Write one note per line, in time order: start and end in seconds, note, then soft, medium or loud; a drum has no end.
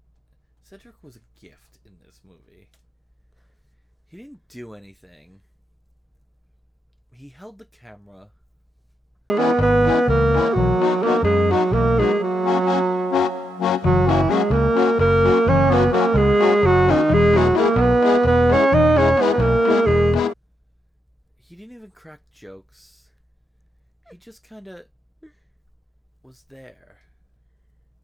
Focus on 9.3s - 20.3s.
9.30 9.40 G#4 medium
9.37 9.50 E3 medium
9.37 9.50 G#3 medium
9.37 9.59 B3 medium
9.37 9.50 C#4 medium
9.37 9.51 E4 medium
9.37 9.59 B4 medium
9.37 darbuka tek medium
9.58 9.88 G#1 medium
9.58 10.05 B3 medium
9.58 10.06 B4 loud
9.58 darbuka tek medium
9.84 9.98 E3 medium
9.84 9.98 G#3 medium
9.84 9.99 C#4 medium
9.84 9.99 E4 medium
9.84 darbuka tek medium
9.96 darbuka tek soft
10.08 10.37 C#2 medium
10.08 10.58 A#3 medium
10.08 10.55 A#4 loud
10.08 darbuka tek medium
10.08 darbuka dum medium
10.34 10.47 E3 medium
10.34 10.47 G#3 medium
10.34 10.47 C#4 medium
10.34 10.48 E4 medium
10.34 darbuka tek medium
10.53 10.70 B1 medium
10.53 11.05 F#3 medium
10.53 11.04 F#4 medium
10.53 darbuka dum medium
10.71 darbuka tek soft
10.80 10.93 F#3 medium
10.80 10.93 B3 medium
10.80 10.94 D#4 medium
10.80 10.94 F#4 medium
10.80 darbuka tek medium
10.93 darbuka tek soft
11.02 11.16 F#3 medium
11.02 11.23 A#3 medium
11.02 11.16 B3 medium
11.02 11.17 D#4 medium
11.02 11.17 F#4 medium
11.02 11.23 A#4 medium
11.02 darbuka tek medium
11.23 11.52 F#2 loud
11.23 11.52 G#3 medium
11.23 11.53 G#4 loud
11.23 darbuka tek medium
11.50 11.63 F#3 medium
11.50 11.75 F#3 medium
11.50 11.63 B3 medium
11.50 11.63 D#4 medium
11.50 11.64 F#4 medium
11.50 11.74 F#4 medium
11.50 darbuka tek medium
11.62 darbuka tek soft
11.71 12.00 B1 medium
11.71 12.00 A#3 medium
11.71 12.00 A#4 loud
11.71 darbuka tek medium
11.71 darbuka dum medium
11.97 12.11 F#3 medium
11.97 12.19 G#3 medium
11.97 12.11 B3 medium
11.97 12.12 D#4 medium
11.97 12.12 F#4 medium
11.97 12.21 G#4 medium
11.97 darbuka tek medium
12.19 13.58 F#3 medium
12.19 13.60 F#4 medium
12.44 12.57 F#3 medium
12.44 12.58 A#3 soft
12.44 12.58 C#4 medium
12.44 12.58 F#4 medium
12.65 12.78 F#3 medium
12.65 12.79 A#3 medium
12.65 12.79 C#4 medium
12.65 12.79 F#4 medium
13.11 13.26 F#3 medium
13.11 13.26 A#3 medium
13.11 13.26 C#4 medium
13.11 13.27 F#4 medium
13.60 13.74 F#3 medium
13.60 13.75 A#3 medium
13.60 13.75 C#4 medium
13.60 13.75 F#4 medium
13.83 14.25 F#1 medium
13.83 14.08 F#3 medium
13.83 14.11 F#4 loud
13.83 darbuka dum loud
13.97 darbuka tek soft
14.07 14.32 E3 medium
14.07 14.20 F#3 medium
14.07 14.20 A#3 medium
14.07 14.21 C#4 medium
14.07 14.32 E4 medium
14.07 14.21 F#4 medium
14.07 darbuka tek medium
14.21 darbuka tek soft
14.27 14.41 F#3 medium
14.27 14.52 G#3 medium
14.27 14.42 A#3 medium
14.27 14.42 C#4 medium
14.27 14.42 F#4 medium
14.27 14.54 G#4 medium
14.27 darbuka tek medium
14.50 14.66 C#2 loud
14.50 14.99 A#3 medium
14.50 15.00 A#4 loud
14.50 darbuka tek medium
14.65 darbuka tek soft
14.74 14.89 F#3 medium
14.74 14.89 A#3 medium
14.74 14.90 C#4 medium
14.74 14.90 F#4 medium
14.74 darbuka tek medium
14.99 15.28 F#1 medium
14.99 15.51 A#3 medium
14.99 15.50 A#4 loud
14.99 darbuka tek medium
15.23 15.38 F#3 medium
15.23 15.38 A#3 medium
15.23 15.38 C#4 medium
15.23 15.38 F#4 medium
15.23 darbuka tek medium
15.46 15.87 F#1 loud
15.46 15.72 C#4 loud
15.46 15.75 C#5 loud
15.46 darbuka dum loud
15.61 darbuka tek soft
15.69 15.83 F#3 medium
15.69 15.84 A#3 medium
15.69 15.92 B3 medium
15.69 15.84 C#4 medium
15.69 15.84 F#4 medium
15.69 darbuka tek medium
15.74 15.93 B4 loud
15.84 darbuka tek soft
15.91 16.05 F#3 medium
15.91 16.05 A#3 medium
15.91 16.15 A#3 medium
15.91 16.05 C#4 medium
15.91 16.06 F#4 medium
15.91 16.19 A#4 loud
15.91 darbuka tek medium
16.14 16.30 C#2 loud
16.14 16.64 G#3 medium
16.14 16.68 G#4 loud
16.14 darbuka tek medium
16.39 16.53 F#3 medium
16.39 16.53 A#3 medium
16.39 16.53 C#4 medium
16.39 16.54 F#4 medium
16.39 darbuka tek medium
16.63 16.91 F#1 loud
16.63 16.90 F#3 medium
16.63 16.92 F#4 loud
16.63 darbuka tek medium
16.86 17.13 D#3 medium
16.86 17.00 F#3 medium
16.86 17.00 A#3 medium
16.86 17.01 C#4 medium
16.86 17.01 F#4 medium
16.86 darbuka tek medium
16.90 17.15 D#4 loud
17.09 17.50 E1 loud
17.09 17.37 G#3 loud
17.09 darbuka dum loud
17.14 17.38 G#4 loud
17.22 darbuka tek soft
17.33 17.56 F#3 medium
17.33 17.47 G#3 medium
17.33 17.47 B3 medium
17.33 17.47 E4 medium
17.33 17.57 F#4 loud
17.33 17.48 G#4 medium
17.33 darbuka tek medium
17.44 darbuka tek soft
17.54 17.68 G#3 medium
17.54 17.78 A#3 medium
17.54 17.68 B3 medium
17.54 17.68 E4 medium
17.54 17.69 G#4 medium
17.54 darbuka tek medium
17.59 17.82 A#4 loud
17.76 17.92 B1 loud
17.76 18.24 B3 loud
17.76 darbuka tek medium
17.81 18.27 B4 loud
17.90 darbuka tek soft
18.02 18.15 G#3 medium
18.02 18.16 B3 medium
18.02 18.16 E4 medium
18.02 18.17 G#4 medium
18.02 darbuka tek medium
18.24 18.53 E1 loud
18.24 18.55 B3 loud
18.24 18.54 B4 loud
18.24 darbuka tek medium
18.50 18.63 G#3 medium
18.50 18.63 B3 medium
18.50 18.75 C#4 medium
18.50 18.64 E4 medium
18.50 18.64 G#4 medium
18.50 18.76 C#5 loud
18.50 darbuka tek medium
18.72 19.12 E1 medium
18.72 18.98 D#4 loud
18.72 18.99 D#5 loud
18.72 darbuka dum loud
18.96 19.09 G#3 medium
18.96 19.09 B3 medium
18.96 19.19 C#4 medium
18.96 19.09 E4 medium
18.96 19.09 G#4 medium
18.96 19.23 C#5 loud
18.96 darbuka tek medium
19.07 darbuka tek soft
19.17 19.31 G#3 medium
19.17 19.30 B3 medium
19.17 19.31 B3 medium
19.17 19.31 E4 medium
19.17 19.32 G#4 medium
19.17 19.32 B4 loud
19.17 darbuka tek medium
19.29 19.40 B3 medium
19.29 19.43 B4 medium
19.29 darbuka tek soft
19.38 19.54 B1 loud
19.38 19.88 A#3 medium
19.38 19.88 A#4 loud
19.38 darbuka tek medium
19.65 19.79 G#3 medium
19.65 19.79 B3 medium
19.65 19.79 E4 medium
19.65 19.80 G#4 medium
19.65 darbuka tek medium
19.77 darbuka tek soft
19.86 20.15 E1 loud
19.86 20.12 G#3 medium
19.86 20.12 G#4 loud
19.86 darbuka tek medium
20.00 darbuka tek soft
20.14 20.26 G#3 medium
20.14 20.26 B3 medium
20.14 20.26 E4 medium
20.14 20.27 G#4 medium
20.14 darbuka tek medium
20.24 darbuka tek soft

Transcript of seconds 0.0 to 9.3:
Cedric was a gift in this movie. He didn't do anything. He held the camera.